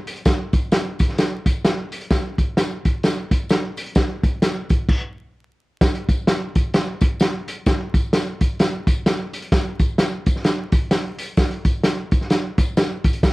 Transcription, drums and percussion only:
0.07 closed hi-hat, tambourine
0.16 closed hi-hat
0.25 kick, snare, closed hi-hat, tambourine
0.53 kick, closed hi-hat, tambourine
0.72 snare, closed hi-hat, tambourine
0.99 kick, closed hi-hat, tambourine
1.09 snare
1.18 snare, closed hi-hat, tambourine
1.46 kick, closed hi-hat, tambourine
1.65 snare, closed hi-hat, tambourine
1.92 closed hi-hat, tambourine
2.01 closed hi-hat
2.11 kick, snare, closed hi-hat, tambourine
2.38 kick, closed hi-hat, tambourine
2.57 snare, closed hi-hat, tambourine
2.85 kick, closed hi-hat, tambourine
3.03 snare, closed hi-hat, tambourine
3.31 kick, closed hi-hat, tambourine
3.49 snare, closed hi-hat, tambourine
3.77 closed hi-hat, tambourine
3.86 closed hi-hat
3.95 kick, snare, closed hi-hat, tambourine
4.23 kick, closed hi-hat, tambourine
4.42 snare, closed hi-hat, tambourine
4.69 kick, closed hi-hat, tambourine
4.89 kick, crash
5.81 kick, snare, closed hi-hat, tambourine
5.95 closed hi-hat
6.09 kick, closed hi-hat, tambourine
6.27 snare, closed hi-hat, tambourine
6.55 kick, closed hi-hat, tambourine
6.74 snare, closed hi-hat, tambourine
7.01 kick, closed hi-hat, tambourine
7.20 snare, closed hi-hat, tambourine
7.48 closed hi-hat, tambourine
7.66 kick, snare, closed hi-hat, tambourine
7.94 kick, closed hi-hat, tambourine
8.13 snare, closed hi-hat, tambourine
8.41 kick, closed hi-hat, tambourine
8.59 snare, closed hi-hat, tambourine
8.87 kick, closed hi-hat, tambourine
9.06 snare, closed hi-hat, tambourine
9.33 closed hi-hat, tambourine
9.42 closed hi-hat
9.52 kick, snare, closed hi-hat, tambourine
9.79 kick, closed hi-hat, tambourine
9.98 snare, closed hi-hat, tambourine
10.26 kick, closed hi-hat, tambourine
10.36 snare
10.44 snare, closed hi-hat, tambourine
10.72 kick, closed hi-hat, tambourine
10.91 snare, closed hi-hat, tambourine
11.19 closed hi-hat, tambourine
11.37 kick, snare, closed hi-hat, tambourine
11.51 closed hi-hat
11.65 kick, closed hi-hat, tambourine
11.83 snare, closed hi-hat, tambourine
12.11 kick, closed hi-hat, tambourine
12.21 snare
12.30 snare, closed hi-hat, tambourine
12.58 kick, closed hi-hat, tambourine
12.77 snare, closed hi-hat, tambourine
13.04 kick, closed hi-hat, tambourine
13.13 closed hi-hat
13.23 kick, snare, closed hi-hat, tambourine

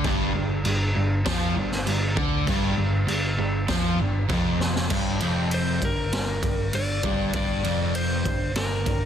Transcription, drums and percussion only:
0.04 kick, crash
0.65 crash
1.26 kick, snare, crash
1.72 snare
1.87 crash
2.17 kick
2.47 kick, crash
3.08 crash
3.68 kick, snare, crash
4.29 kick, crash
4.61 snare
4.76 snare
4.90 kick, crash
5.20 ride
5.51 ride
5.82 kick, ride
6.13 snare, ride
6.43 kick, ride
6.73 ride
7.03 kick, ride
7.33 kick, ride
7.64 ride
7.95 ride
8.25 kick, ride
8.56 snare, ride
8.86 kick, ride

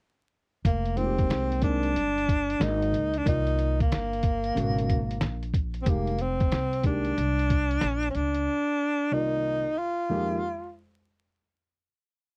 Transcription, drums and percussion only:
0.65 kick, closed hi-hat
0.86 closed hi-hat
0.97 closed hi-hat
1.18 kick, closed hi-hat
1.30 snare, closed hi-hat
1.52 closed hi-hat
1.62 kick, closed hi-hat
1.83 closed hi-hat
1.96 closed hi-hat
2.18 closed hi-hat
2.29 kick, closed hi-hat
2.50 closed hi-hat
2.61 snare, closed hi-hat
2.82 closed hi-hat
2.94 closed hi-hat
3.14 closed hi-hat
3.26 kick, closed hi-hat
3.47 closed hi-hat
3.59 closed hi-hat
3.80 kick, closed hi-hat
3.92 snare, closed hi-hat
4.13 closed hi-hat
4.23 kick, closed hi-hat
4.44 closed hi-hat
4.57 closed hi-hat
4.78 closed hi-hat
4.89 kick, closed hi-hat
5.11 closed hi-hat
5.21 snare, closed hi-hat
5.43 closed hi-hat
5.54 kick, closed hi-hat
5.74 closed hi-hat
5.86 kick, closed hi-hat
6.07 closed hi-hat
6.19 closed hi-hat
6.40 kick, closed hi-hat
6.52 snare, closed hi-hat
6.73 closed hi-hat
6.83 kick, closed hi-hat
7.05 closed hi-hat
7.18 closed hi-hat
7.39 closed hi-hat
7.50 kick, closed hi-hat
7.71 closed hi-hat
7.81 snare, closed hi-hat
8.03 closed hi-hat
8.15 closed hi-hat
8.34 closed hi-hat

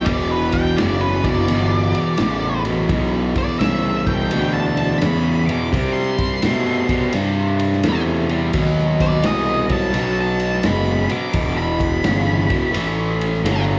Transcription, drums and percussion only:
0.06 kick, ride
0.52 kick, ride
0.78 snare, ride
1.24 kick, ride
1.48 ride
1.95 ride
2.17 snare, ride
2.65 ride
2.89 kick, ride
3.35 kick, ride
3.61 snare, ride
4.07 kick, ride
4.31 ride
4.77 ride
4.90 snare
5.01 snare, ride
5.49 ride
5.73 kick, ride
5.98 snare
6.18 kick, ride
6.42 snare, ride
6.89 kick, ride
7.12 ride
7.59 ride
7.72 snare
7.83 snare, ride
8.29 ride
8.53 kick, ride
8.78 snare
9.00 kick, ride
9.23 snare, ride
9.69 kick, ride
9.94 ride
10.40 ride
10.52 snare
10.63 snare, ride
11.09 ride
11.33 kick, ride
11.80 kick, ride
12.04 snare, ride
12.50 kick, ride
12.74 ride
13.21 ride
13.34 snare
13.46 snare, ride

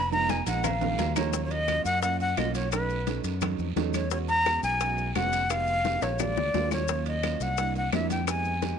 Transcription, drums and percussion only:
0.12 high conga, maracas
0.29 cowbell, high conga, low agogo, short guiro, maracas
0.46 cowbell, high conga, low agogo, short guiro, maracas
0.64 cowbell, high conga, low conga, high timbale, low agogo, long guiro, claves, maracas
0.81 high conga, low conga, high timbale, maracas
0.99 cowbell, high conga, low timbale, low agogo, short guiro, maracas
1.16 cowbell, high conga, low timbale, low agogo, short guiro, claves, maracas
1.33 high bongo, high conga, long guiro, maracas
1.51 high conga, high timbale, maracas
1.68 high bongo, high conga, high timbale, low timbale, short guiro, claves, maracas
1.86 high bongo, high conga, short guiro, maracas
2.03 high bongo, high conga, high timbale, long guiro, maracas
2.20 high bongo, high conga, maracas
2.37 high bongo, low bongo, high conga, high timbale, low timbale, short guiro, claves, maracas
2.55 high bongo, high timbale, short guiro, maracas
2.72 high bongo, high conga, high timbale, long guiro, claves, maracas
2.90 high conga, maracas
3.07 high bongo, high conga, high timbale, low timbale, short guiro, maracas
3.24 high bongo, high conga, high timbale, short guiro, maracas
3.41 high bongo, high conga, low conga, high timbale, long guiro, claves, maracas
3.59 high bongo, high conga, maracas
3.76 high bongo, low bongo, high conga, high timbale, low timbale, short guiro, maracas
3.94 high bongo, high conga, high timbale, short guiro, claves, maracas
4.11 high bongo, high conga, long guiro, maracas
4.29 high conga, high timbale, maracas
4.46 high bongo, high conga, high timbale, low timbale, short guiro, claves, maracas
4.63 high bongo, high conga, short guiro, maracas
4.80 high bongo, high conga, high timbale, long guiro, maracas
4.98 high bongo, high conga, maracas
5.15 high bongo, low bongo, high conga, high timbale, low timbale, short guiro, claves, maracas
5.33 high bongo, high timbale, short guiro, maracas
5.50 high bongo, high conga, high timbale, long guiro, claves, maracas
5.67 high conga, maracas
5.84 high bongo, high conga, high timbale, short guiro, maracas
6.02 high bongo, high conga, high timbale, short guiro, maracas
6.19 low bongo, high conga, low conga, low timbale, long guiro, claves, maracas
6.37 low bongo, high conga, low conga, maracas
6.54 low bongo, high conga, low timbale, short guiro, maracas
6.71 low bongo, high conga, low timbale, short guiro, claves, maracas
6.88 high bongo, long guiro, maracas
7.06 high conga, high timbale, maracas
7.23 high bongo, high conga, high timbale, low timbale, short guiro, claves, maracas
7.41 high bongo, high conga, short guiro, maracas
7.58 high bongo, high conga, high timbale, long guiro, maracas
7.76 high bongo, high conga, maracas
7.92 high bongo, low bongo, high conga, high timbale, low timbale, short guiro, claves, maracas
8.10 high bongo, high conga, high timbale, short guiro, maracas
8.27 high bongo, high timbale, long guiro, claves, maracas
8.45 high conga, maracas
8.62 high bongo, high conga, high timbale, low timbale, short guiro, maracas

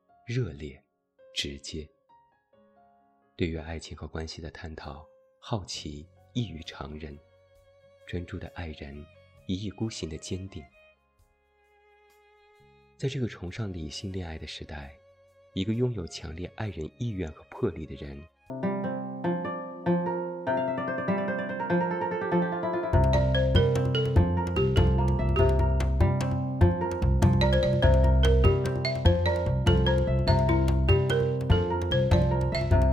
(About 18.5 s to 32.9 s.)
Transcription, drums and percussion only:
22.93 djembe bass
23.04 djembe slap
23.14 djembe tone
23.24 djembe slap
23.55 djembe tone, djembe bass
23.75 djembe slap
23.85 djembe tone
24.05 djembe slap
24.16 djembe slap, djembe tone, djembe bass
24.47 djembe slap
24.56 djembe tone
24.77 djembe slap, djembe bass
24.87 djembe slap, djembe tone
25.08 djembe slap
25.29 djembe tone
25.39 djembe bass
25.49 djembe slap
25.59 djembe tone
25.70 djembe slap
25.80 djembe slap
26.00 djembe tone, djembe bass
26.21 djembe slap
26.31 djembe tone
26.61 djembe slap, djembe tone, djembe bass
26.71 djembe slap
26.91 djembe slap
27.02 djembe tone
27.22 djembe slap, djembe bass
27.33 djembe slap, djembe tone
27.53 djembe slap
27.73 djembe tone
27.83 djembe bass
27.94 djembe slap
28.04 djembe tone
28.15 djembe slap
28.25 djembe slap
28.45 djembe tone, djembe bass
28.66 djembe slap
28.76 djembe tone
28.95 djembe slap
29.06 djembe slap, djembe tone, djembe bass
29.15 djembe slap
29.36 djembe slap
29.46 djembe tone
29.67 djembe slap, djembe bass
29.77 djembe slap, djembe tone
29.98 djembe slap
30.19 djembe tone
30.28 djembe bass
30.39 djembe slap
30.49 djembe slap, djembe tone
30.68 djembe slap
30.79 djembe slap
30.89 djembe tone, djembe bass
31.10 djembe slap
31.20 djembe slap, djembe tone
31.41 djembe slap
31.50 djembe tone, djembe bass
31.71 djembe slap
31.82 djembe slap
31.91 djembe slap, djembe tone
32.02 djembe slap
32.11 djembe slap, djembe bass
32.22 djembe slap, djembe tone
32.32 djembe slap
32.41 djembe slap
32.52 djembe slap
32.61 djembe tone
32.71 djembe bass
32.82 djembe slap

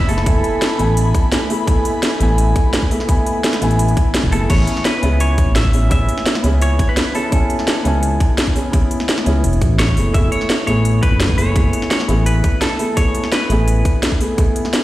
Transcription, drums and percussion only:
0.00 kick
0.09 open hi-hat
0.18 snare
0.26 kick, closed hi-hat
0.44 closed hi-hat
0.62 snare, closed hi-hat
0.79 closed hi-hat
0.97 closed hi-hat
1.15 kick, closed hi-hat
1.32 snare, closed hi-hat
1.50 open hi-hat
1.67 kick, closed hi-hat
1.85 closed hi-hat
2.03 snare, closed hi-hat
2.21 closed hi-hat
2.38 closed hi-hat
2.56 kick, closed hi-hat
2.73 snare, closed hi-hat
2.82 kick
2.91 open hi-hat
3.00 snare
3.09 kick, closed hi-hat
3.26 closed hi-hat
3.44 snare, closed hi-hat
3.53 snare, closed hi-hat
3.62 closed hi-hat
3.71 closed hi-hat
3.79 closed hi-hat
3.88 closed hi-hat
3.97 kick, closed hi-hat
4.14 snare, closed hi-hat
4.24 kick
4.32 open hi-hat
4.50 kick, closed hi-hat, crash
4.67 closed hi-hat
4.76 snare
4.85 snare, closed hi-hat
5.03 closed hi-hat
5.20 closed hi-hat
5.38 kick, closed hi-hat
5.56 snare, closed hi-hat
5.65 kick
5.73 open hi-hat
5.91 kick, closed hi-hat
6.09 closed hi-hat
6.18 snare
6.26 snare, closed hi-hat
6.35 snare
6.44 closed hi-hat
6.62 closed hi-hat
6.79 kick, closed hi-hat
6.97 snare, closed hi-hat
7.15 open hi-hat
7.32 kick, closed hi-hat
7.50 closed hi-hat
7.59 snare
7.68 snare, closed hi-hat
7.85 closed hi-hat
8.03 closed hi-hat
8.20 kick, closed hi-hat
8.38 snare, closed hi-hat
8.47 kick
8.56 open hi-hat
8.73 kick, closed hi-hat
8.91 closed hi-hat
9.00 snare
9.09 snare, closed hi-hat
9.18 snare
9.26 closed hi-hat
9.44 closed hi-hat
9.53 closed hi-hat
9.62 kick, closed hi-hat
9.79 snare, closed hi-hat
9.88 kick
9.97 open hi-hat
10.14 kick, closed hi-hat
10.32 closed hi-hat
10.41 snare
10.50 snare, closed hi-hat
10.67 closed hi-hat
10.85 closed hi-hat
11.03 kick, closed hi-hat
11.20 snare, closed hi-hat
11.29 kick
11.38 open hi-hat
11.56 kick, closed hi-hat
11.73 closed hi-hat
11.82 snare
11.91 snare, closed hi-hat
12.00 snare
12.09 closed hi-hat
12.26 closed hi-hat
12.44 kick, closed hi-hat
12.62 snare, closed hi-hat
12.79 open hi-hat
12.97 kick, closed hi-hat
13.15 closed hi-hat
13.24 snare
13.32 snare, closed hi-hat
13.50 closed hi-hat
13.68 closed hi-hat
13.85 kick, closed hi-hat
14.03 snare, closed hi-hat
14.12 kick
14.21 open hi-hat
14.38 kick, closed hi-hat
14.56 closed hi-hat
14.65 snare
14.73 snare, closed hi-hat

